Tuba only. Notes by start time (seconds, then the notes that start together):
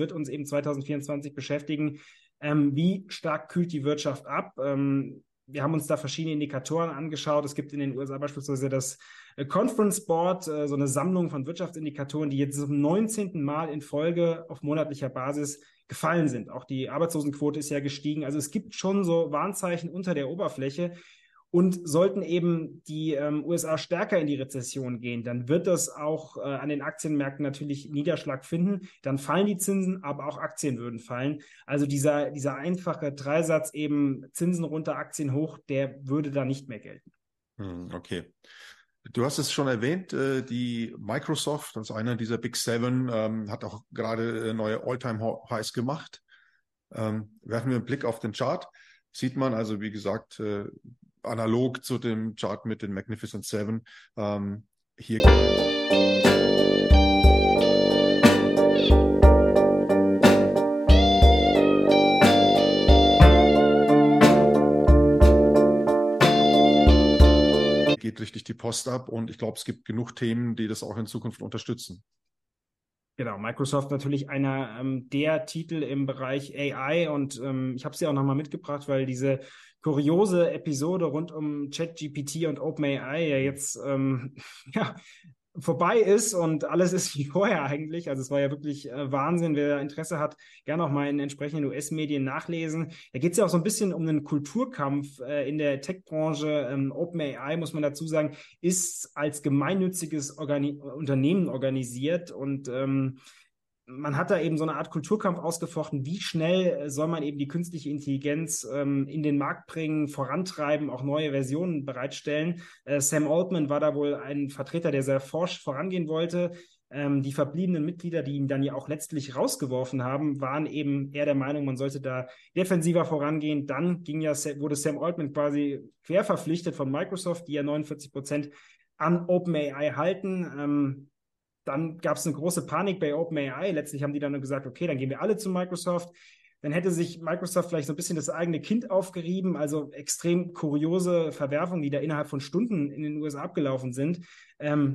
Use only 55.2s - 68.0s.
55.24 G1
55.92 G2
56.24 G1
56.91 G2
57.24 G1
58.24 G1
59.23 G1
59.88 G2
60.20 G1
60.88 G2
61.22 G1
62.21 G1
63.21 D2
63.88 D3
64.22 D2
64.88 D3
65.21 D2
66.21 D2
67.19 D2
67.86 D3